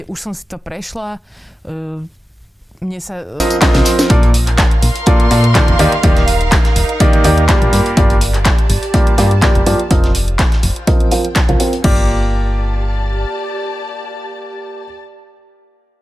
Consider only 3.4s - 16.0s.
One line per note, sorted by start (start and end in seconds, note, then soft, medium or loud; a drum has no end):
3.40 3.56 F3 medium
3.40 3.55 C4 medium
3.40 3.55 F4 medium
3.40 3.56 A#4 medium
3.40 3.55 D#5 medium
3.50 closed hi-hat soft
3.50 tambourine soft
3.62 4.07 F3 medium
3.62 4.07 C4 medium
3.62 4.07 F4 medium
3.62 4.07 A#4 medium
3.62 4.07 D#5 loud
3.62 kick loud
3.62 snare medium
3.62 clap loud
3.62 closed hi-hat loud
3.62 closed hi-hat medium
3.62 tambourine soft
3.73 3.81 C2 medium
3.73 snare loud
3.73 snare medium
3.73 closed hi-hat medium
3.73 closed hi-hat soft
3.85 snare loud
3.85 closed hi-hat medium
3.85 open hi-hat medium
3.85 tambourine medium
3.99 snare medium
3.99 closed hi-hat soft
3.99 tambourine soft
4.10 4.63 A#1 loud
4.10 4.28 A#2 medium
4.10 4.28 A#3 medium
4.10 4.28 F4 medium
4.10 4.28 A4 medium
4.10 8.36 A#4 medium
4.10 4.28 D5 medium
4.10 kick loud
4.10 closed hi-hat medium
4.23 closed hi-hat soft
4.34 closed hi-hat medium
4.34 open hi-hat loud
4.45 8.61 F5 medium
4.45 clap soft
4.45 closed hi-hat soft
4.58 kick loud
4.58 snare loud
4.58 clap loud
4.58 closed hi-hat loud
4.58 closed hi-hat medium
4.71 closed hi-hat soft
4.82 4.90 A#1 medium
4.82 6.57 C6 medium
4.82 closed hi-hat medium
4.82 open hi-hat medium
4.96 closed hi-hat soft
5.06 5.25 A#2 medium
5.06 5.25 A#3 medium
5.06 5.25 F4 medium
5.06 5.25 A4 medium
5.06 5.25 D5 medium
5.06 kick loud
5.06 closed hi-hat medium
5.20 closed hi-hat soft
5.31 5.60 A#2 medium
5.31 5.43 A#2 medium
5.31 5.43 A#3 medium
5.31 5.43 F4 medium
5.31 5.43 A4 medium
5.31 5.43 D5 medium
5.31 snare medium
5.31 closed hi-hat medium
5.31 open hi-hat loud
5.44 closed hi-hat soft
5.55 5.73 D#3 medium
5.55 5.73 A#3 medium
5.55 5.73 F4 medium
5.55 5.73 A4 medium
5.55 5.73 D5 medium
5.55 kick loud
5.55 snare loud
5.55 clap loud
5.55 closed hi-hat loud
5.55 closed hi-hat medium
5.68 5.75 F1 medium
5.68 closed hi-hat soft
5.79 5.87 D#2 medium
5.79 5.91 D#3 medium
5.79 5.91 A#3 medium
5.79 7.73 D#4 medium
5.79 5.91 D#4 medium
5.79 5.91 G4 medium
5.79 5.91 D5 medium
5.79 closed hi-hat medium
5.79 open hi-hat medium
5.92 closed hi-hat soft
6.03 6.57 D#1 loud
6.03 6.22 D#3 medium
6.03 6.22 A#3 medium
6.03 6.22 D#4 medium
6.03 6.22 G4 medium
6.03 6.22 D5 medium
6.03 kick loud
6.03 closed hi-hat medium
6.16 snare soft
6.16 closed hi-hat soft
6.27 closed hi-hat medium
6.27 open hi-hat loud
6.41 closed hi-hat soft
6.51 kick loud
6.51 snare loud
6.51 clap loud
6.51 closed hi-hat medium
6.65 snare medium
6.65 closed hi-hat soft
6.76 6.84 D#1 medium
6.76 closed hi-hat medium
6.76 open hi-hat medium
6.89 closed hi-hat soft
7.00 7.22 D#3 medium
7.00 7.22 A#3 medium
7.00 7.22 D#4 medium
7.00 7.22 G4 medium
7.00 7.22 D5 loud
7.00 kick loud
7.00 closed hi-hat medium
7.13 closed hi-hat soft
7.24 7.53 D#2 medium
7.24 7.43 D#3 medium
7.24 7.43 A#3 medium
7.24 7.43 D#4 medium
7.24 7.43 G4 medium
7.24 7.43 D5 medium
7.24 closed hi-hat medium
7.24 open hi-hat loud
7.38 closed hi-hat soft
7.48 7.94 G2 medium
7.48 7.94 A#3 medium
7.48 7.94 F4 medium
7.48 7.94 G4 medium
7.48 7.94 D5 loud
7.48 kick loud
7.48 snare loud
7.48 clap loud
7.48 closed hi-hat medium
7.62 7.68 A#1 medium
7.62 closed hi-hat soft
7.73 7.81 G2 medium
7.73 10.68 G4 medium
7.73 closed hi-hat medium
7.73 open hi-hat medium
7.86 closed hi-hat soft
7.96 8.50 G1 loud
7.96 8.15 G2 medium
7.96 8.15 A#3 medium
7.96 8.15 F4 medium
7.96 8.15 G4 medium
7.96 10.68 D5 medium
7.96 8.15 D5 medium
7.96 kick loud
7.96 closed hi-hat medium
8.10 closed hi-hat soft
8.21 closed hi-hat medium
8.21 open hi-hat loud
8.34 clap soft
8.34 closed hi-hat soft
8.42 10.68 A5 medium
8.42 kick loud
8.42 snare loud
8.42 clap loud
8.42 closed hi-hat medium
8.58 closed hi-hat soft
8.69 8.77 G1 medium
8.69 closed hi-hat medium
8.69 open hi-hat medium
8.83 closed hi-hat soft
8.94 9.12 G2 medium
8.94 9.12 A#3 medium
8.94 9.12 F4 medium
8.94 9.12 G4 medium
8.94 9.12 D5 medium
8.94 kick loud
8.94 closed hi-hat medium
9.07 closed hi-hat soft
9.18 9.30 G2 medium
9.18 9.47 G2 medium
9.18 9.30 A#3 medium
9.18 9.30 F4 medium
9.18 9.30 G4 medium
9.18 9.30 D5 medium
9.18 snare medium
9.18 closed hi-hat medium
9.18 open hi-hat loud
9.31 closed hi-hat soft
9.42 9.60 G2 medium
9.42 9.60 A#3 medium
9.42 9.60 F4 medium
9.42 9.60 G4 medium
9.42 9.60 D5 medium
9.42 kick loud
9.42 snare loud
9.42 clap loud
9.42 closed hi-hat medium
9.55 9.62 F1 medium
9.55 closed hi-hat soft
9.66 9.74 G2 medium
9.66 9.78 F3 medium
9.66 9.78 A#3 medium
9.66 9.78 F4 medium
9.66 9.78 G4 medium
9.66 9.78 D5 medium
9.66 closed hi-hat medium
9.66 open hi-hat medium
9.79 closed hi-hat soft
9.91 10.44 F1 loud
9.91 10.09 F3 medium
9.91 10.09 C4 medium
9.91 11.84 F4 medium
9.91 10.09 F4 medium
9.91 10.09 A#4 medium
9.91 10.09 D#5 medium
9.91 kick loud
9.91 closed hi-hat medium
10.04 snare soft
10.04 closed hi-hat soft
10.08 11.84 C5 medium
10.15 closed hi-hat medium
10.15 open hi-hat loud
10.28 closed hi-hat soft
10.39 kick loud
10.39 snare loud
10.39 clap loud
10.39 closed hi-hat medium
10.52 11.84 G5 medium
10.52 snare medium
10.52 closed hi-hat soft
10.63 10.71 F1 medium
10.63 closed hi-hat medium
10.63 open hi-hat medium
10.76 closed hi-hat soft
10.87 11.09 F3 medium
10.87 11.09 C4 medium
10.87 11.09 F4 medium
10.87 11.09 A#4 medium
10.87 11.09 D#5 loud
10.87 kick loud
10.87 closed hi-hat medium
11.00 closed hi-hat soft
11.11 11.23 F3 medium
11.11 11.23 C4 medium
11.11 11.23 F4 medium
11.11 11.23 A#4 medium
11.11 11.23 F5 medium
11.11 closed hi-hat medium
11.11 open hi-hat loud
11.25 closed hi-hat soft
11.35 kick loud
11.35 snare loud
11.35 clap loud
11.35 closed hi-hat medium
11.49 11.55 C2 medium
11.49 11.58 F3 medium
11.49 11.58 C4 medium
11.49 11.58 F4 medium
11.49 11.58 A#4 medium
11.49 11.58 F5 medium
11.49 closed hi-hat soft
11.60 11.72 C4 medium
11.60 11.72 F4 medium
11.60 11.72 A#4 medium
11.60 11.72 G5 loud
11.60 closed hi-hat medium
11.60 open hi-hat medium
11.73 closed hi-hat soft
11.84 13.25 G1 medium
11.84 14.83 A#3 medium
11.84 14.83 F4 medium
11.84 14.83 G4 medium
11.84 14.83 D5 medium
11.84 kick loud
11.84 crash medium
11.92 14.91 D5 medium
11.99 14.99 A5 medium